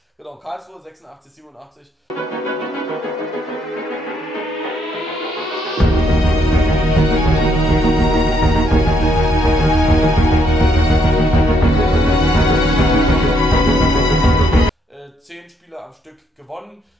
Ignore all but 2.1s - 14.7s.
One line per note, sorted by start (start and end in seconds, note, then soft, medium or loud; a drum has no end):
2.10 2.85 D#3 medium
2.10 2.89 C#4 medium
2.10 2.85 F#4 medium
2.10 5.80 B4 medium
2.10 riser medium
2.16 2.22 D#2 soft
2.16 2.25 D#3 medium
2.16 2.21 C#4 soft
2.16 2.22 B4 soft
2.31 2.39 D#2 medium
2.31 2.37 D#2 soft
2.31 2.36 F#3 soft
2.31 2.36 D#4 soft
2.45 2.52 D#2 soft
2.45 2.54 D#3 medium
2.45 2.51 C#4 soft
2.45 2.51 B4 soft
2.59 2.68 D#2 soft
2.59 2.66 D#2 soft
2.59 2.66 B3 soft
2.59 2.66 F#4 soft
2.74 2.81 D#2 soft
2.74 2.83 D#3 soft
2.74 2.80 C#4 soft
2.74 2.80 B4 soft
2.87 2.97 D#2 medium
2.87 2.95 D#2 soft
2.87 2.94 D#3 soft
2.87 5.77 D#3 medium
2.87 2.94 B3 soft
2.87 5.80 D#4 medium
2.87 5.80 G#4 medium
3.03 3.09 D#2 soft
3.03 3.12 D#2 soft
3.03 3.09 B3 soft
3.03 3.09 G#4 soft
3.18 3.24 D#2 soft
3.18 3.27 D#3 medium
3.18 3.24 G#3 soft
3.18 3.24 D#4 soft
3.33 3.38 D#2 soft
3.33 3.42 D#2 soft
3.33 3.39 B3 soft
3.33 3.38 G#4 soft
3.47 3.56 D#2 medium
3.47 3.53 D#2 soft
3.47 3.53 D#3 soft
3.47 3.53 B3 soft
3.62 3.71 D#2 soft
3.76 3.82 D#2 soft
3.76 3.85 D#2 soft
3.76 3.82 G#3 soft
3.76 3.82 D#4 soft
3.90 3.97 D#2 soft
3.90 4.00 D#2 soft
3.90 3.96 B3 soft
3.90 3.96 G#4 soft
4.06 4.11 D#2 soft
4.06 4.14 D#2 medium
4.06 4.12 D#3 soft
4.06 4.11 B3 soft
4.21 4.29 D#3 soft
4.34 4.40 D#2 soft
4.34 4.44 D#2 soft
4.34 4.40 G#3 soft
4.34 4.40 D#4 soft
4.50 4.58 D#2 soft
4.63 4.69 D#2 soft
4.63 4.73 D#2 medium
4.63 4.69 D#3 soft
4.63 4.69 B3 soft
4.79 4.87 D#2 soft
4.92 4.98 D#2 soft
4.92 5.02 D#3 soft
4.92 4.98 G#3 soft
4.92 4.98 D#4 soft
5.06 5.13 D#2 soft
5.06 5.16 D#3 soft
5.06 5.13 B3 soft
5.06 5.12 G#4 soft
5.21 5.31 D#2 medium
5.21 5.28 D#2 soft
5.21 5.27 D#3 soft
5.21 5.27 B3 soft
5.36 5.43 D#2 soft
5.36 5.46 D#3 medium
5.36 5.42 B3 soft
5.36 5.42 G#4 soft
5.50 5.60 D#2 soft
5.50 5.57 D#2 soft
5.50 5.56 G#3 soft
5.50 5.56 D#4 soft
5.64 5.72 D#2 soft
5.64 5.74 D#3 soft
5.64 5.70 B3 soft
5.64 5.70 G#4 soft
5.79 8.67 D#1 medium
5.79 5.86 D#2 medium
5.79 5.89 D#2 medium
5.79 5.86 D#2 medium
5.79 5.85 D#3 soft
5.79 8.67 D#3 soft
5.79 8.68 D#3 medium
5.79 8.68 F#3 soft
5.79 8.67 A#3 medium
5.79 8.67 D#4 soft
5.79 8.68 D#4 medium
5.79 8.68 F#4 soft
5.79 8.68 F#4 medium
5.79 8.68 A#4 soft
5.79 8.68 A#4 medium
5.79 6.93 D#5 medium
5.79 taiko medium
5.79 impact medium
5.94 6.01 D#2 soft
5.94 6.04 D#2 medium
5.94 6.00 D#3 soft
6.08 6.15 D#2 soft
6.08 6.18 D#2 medium
6.08 6.15 D#2 soft
6.08 6.14 D#3 soft
6.23 6.32 D#2 medium
6.23 6.30 D#2 medium
6.23 6.29 D#3 medium
6.39 6.48 D#2 medium
6.52 6.59 D#2 medium
6.52 6.62 D#2 medium
6.52 6.58 D#3 medium
6.52 taiko medium
6.67 6.73 D#2 soft
6.67 6.74 D#2 soft
6.67 6.73 D#3 soft
6.67 6.77 D#3 soft
6.83 6.92 D#2 medium
6.95 7.01 D#2 medium
6.95 7.03 D#2 medium
6.95 7.06 D#2 medium
6.95 7.02 D#3 soft
6.95 7.16 F#5 medium
6.95 taiko medium
7.11 7.17 D#2 soft
7.11 7.17 D#3 soft
7.11 7.21 D#3 medium
7.17 7.36 G#5 medium
7.25 7.31 D#2 soft
7.25 7.32 D#2 soft
7.25 7.35 D#2 medium
7.25 7.31 D#3 soft
7.25 taiko medium
7.38 7.47 D#2 soft
7.38 7.50 D#2 soft
7.38 7.46 D#3 soft
7.38 7.54 A#5 medium
7.56 7.64 D#2 soft
7.56 8.69 A#5 medium
7.69 7.75 D#2 medium
7.69 7.79 D#2 medium
7.69 7.75 D#3 soft
7.69 taiko medium
7.83 7.89 D#2 soft
7.83 7.90 D#2 soft
7.83 7.93 D#2 medium
7.83 7.89 D#3 soft
7.98 8.08 D#2 medium
7.98 8.05 D#2 medium
7.98 8.04 D#3 medium
7.98 taiko medium
8.12 8.19 D#2 soft
8.12 8.23 D#2 soft
8.12 8.18 D#3 soft
8.27 8.34 D#2 soft
8.27 8.33 D#3 soft
8.27 8.37 D#3 medium
8.42 8.48 D#2 medium
8.42 8.49 D#2 medium
8.42 8.52 D#2 medium
8.42 8.48 D#3 medium
8.42 taiko medium
8.56 8.63 D#2 soft
8.56 8.66 D#2 medium
8.56 8.62 D#3 soft
8.71 14.50 D#1 medium
8.71 8.77 D#2 medium
8.71 8.81 D#2 medium
8.71 14.37 D#3 soft
8.71 14.50 D#3 medium
8.71 8.77 D#3 medium
8.71 14.37 F#3 soft
8.71 11.59 A#3 soft
8.71 11.59 D#4 medium
8.71 11.59 D#4 soft
8.71 11.59 D#4 medium
8.71 14.50 F#4 medium
8.71 14.50 F#4 soft
8.71 11.58 A#4 medium
8.71 11.59 A#4 soft
8.71 10.42 G#5 medium
8.71 taiko medium
8.86 8.92 D#2 soft
8.86 8.95 D#2 medium
8.86 8.92 D#3 soft
9.00 9.06 D#2 soft
9.00 9.07 D#2 soft
9.00 9.10 D#2 medium
9.00 9.07 D#3 soft
9.15 9.21 D#2 medium
9.15 9.24 D#2 medium
9.15 9.21 D#3 medium
9.31 9.39 D#2 medium
9.44 9.50 D#2 medium
9.44 9.53 D#2 medium
9.44 9.50 D#3 medium
9.44 taiko medium
9.58 9.64 D#2 soft
9.58 9.65 D#2 soft
9.58 9.65 D#3 soft
9.58 9.68 D#3 medium
9.74 9.83 D#2 medium
9.87 9.93 D#2 medium
9.87 9.94 D#2 medium
9.87 9.97 D#2 medium
9.87 9.94 D#3 medium
9.87 taiko medium
10.02 10.08 D#2 soft
10.02 10.08 D#3 soft
10.02 10.12 D#3 medium
10.16 10.23 D#2 medium
10.16 10.26 D#2 medium
10.16 10.22 D#3 medium
10.16 taiko medium
10.31 10.38 D#2 soft
10.31 10.41 D#2 medium
10.31 10.37 D#3 soft
10.47 10.56 D#2 medium
10.47 11.34 F#5 medium
10.60 10.67 D#2 medium
10.60 10.70 D#2 medium
10.60 10.66 D#3 soft
10.60 taiko medium
10.74 10.80 D#2 soft
10.74 10.81 D#2 soft
10.74 10.84 D#2 medium
10.74 10.81 D#3 soft
10.89 10.95 D#2 medium
10.89 10.99 D#2 medium
10.89 10.95 D#3 medium
10.89 taiko medium
11.04 11.10 D#2 soft
11.04 11.14 D#2 medium
11.04 11.10 D#3 soft
11.19 11.24 D#2 soft
11.19 11.24 D#3 soft
11.19 11.28 D#3 medium
11.33 11.39 D#2 medium
11.33 11.42 D#2 medium
11.33 11.39 D#2 medium
11.33 11.39 D#3 medium
11.33 taiko medium
11.48 11.53 D#2 soft
11.48 11.57 D#2 medium
11.48 11.54 D#3 soft
11.62 11.68 D#2 medium
11.62 11.71 D#2 medium
11.62 11.69 D#2 medium
11.62 11.68 D#3 medium
11.62 14.37 B3 medium
11.62 14.37 C#4 medium
11.62 14.53 C#4 medium
11.62 14.54 C#4 medium
11.62 14.54 B4 medium
11.62 14.50 B4 medium
11.62 13.33 F#5 medium
11.62 taiko medium
11.77 11.83 D#2 soft
11.77 11.86 D#2 medium
11.77 11.83 C#3 soft
11.92 11.98 D#2 soft
11.92 12.01 D#2 medium
11.92 11.98 C#3 soft
12.06 12.12 D#2 medium
12.06 12.15 D#2 medium
12.06 12.13 D#3 medium
12.21 12.30 D#2 medium
12.35 12.41 D#2 medium
12.35 12.44 D#2 medium
12.35 12.41 D#3 medium
12.35 taiko medium
12.50 12.56 D#2 medium
12.50 12.56 D#2 soft
12.50 12.56 C#3 soft
12.50 12.59 D#3 medium
12.65 12.73 D#2 medium
12.78 12.85 D#2 medium
12.78 12.88 D#2 medium
12.78 12.85 D#2 medium
12.78 12.84 D#3 medium
12.78 taiko medium
12.94 13.00 D#2 soft
12.94 13.00 C#3 soft
12.94 13.03 D#3 medium
13.08 13.14 D#2 medium
13.08 13.17 D#2 medium
13.08 13.14 D#3 medium
13.08 taiko medium
13.22 13.31 D#2 medium
13.22 13.29 D#2 soft
13.22 13.29 C#3 soft
13.37 13.46 D#2 medium
13.37 14.52 B5 medium
13.52 13.57 D#2 medium
13.52 13.61 D#2 medium
13.52 13.58 D#3 medium
13.52 taiko medium
13.66 13.72 D#2 medium
13.66 13.72 D#2 soft
13.66 13.76 D#2 medium
13.66 13.73 C#3 medium
13.81 13.87 D#2 medium
13.81 13.90 D#2 medium
13.81 13.87 D#3 medium
13.81 taiko medium
13.96 14.01 D#2 medium
13.96 14.05 D#2 medium
13.96 14.02 D#2 soft
13.96 14.01 C#3 medium
14.10 14.16 D#2 soft
14.10 14.16 C#3 medium
14.10 14.19 D#3 medium
14.24 14.30 D#2 medium
14.24 14.31 D#2 medium
14.24 14.34 D#2 medium
14.24 14.30 D#3 medium
14.24 taiko medium
14.38 14.45 D#2 medium
14.38 14.48 D#2 medium
14.38 14.44 C#3 medium
14.52 14.69 D#1 medium
14.52 14.59 D#2 medium
14.52 14.62 D#2 medium
14.52 14.60 D#2 medium
14.52 14.69 D#3 medium
14.52 14.59 D#3 medium
14.52 14.69 D#3 medium
14.52 14.69 G#3 medium
14.52 14.69 D#4 medium
14.52 14.69 G#4 medium
14.52 14.69 D#5 medium
14.52 14.69 B5 medium
14.52 taiko loud